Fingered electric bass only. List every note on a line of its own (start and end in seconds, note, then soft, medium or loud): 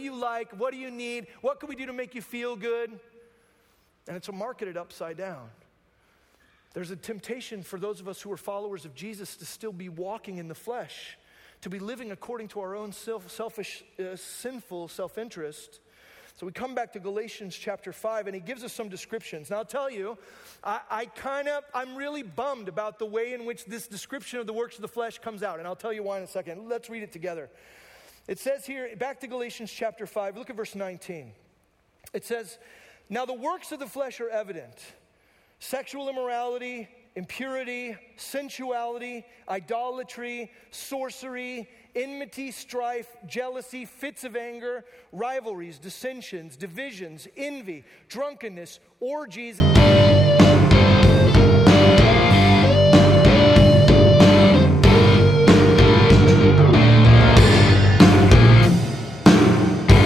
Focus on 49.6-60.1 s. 49.75 50.20 G1 medium
50.40 50.62 G1 medium
50.71 50.94 G1 medium
51.03 51.25 G1 medium
51.35 51.57 G1 medium
51.67 51.89 G1 medium
51.98 52.20 A#1 medium
52.30 52.52 G1 medium
52.61 52.84 G1 medium
52.93 53.16 G1 medium
53.24 53.47 D2 medium
53.56 53.79 G1 medium
53.88 54.10 G1 medium
54.20 54.42 G1 medium
54.51 54.74 F2 medium
54.83 55.28 G1 medium
55.47 55.69 G1 medium
55.79 56.01 G1 medium
56.10 56.33 G1 medium
56.41 56.76 G1 medium
56.74 56.96 D2 medium
57.05 57.28 A#1 medium
57.37 57.66 G1 medium
57.69 57.98 G1 medium
58.00 58.29 G1 medium
58.32 58.61 A#1 medium
59.90 60.06 G1 medium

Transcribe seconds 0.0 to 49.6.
you like? What do you need? What can we do to make you feel good? And it's marketed upside down. There's a temptation for those of us who are followers of Jesus to still be walking in the flesh to be living according to our own self, selfish, uh, sinful self interest. So we come back to Galatians chapter 5, and he gives us some descriptions. Now, I'll tell you, I, I kind of, I'm really bummed about the way in which this description of the works of the flesh comes out. And I'll tell you why in a second. Let's read it together. It says here, back to Galatians chapter 5, look at verse 19. It says, Now the works of the flesh are evident sexual immorality, impurity, sensuality, idolatry, sorcery, enmity, strife, jealousy, fits of anger, rivalries, dissensions, divisions, envy, drunkenness, orgies,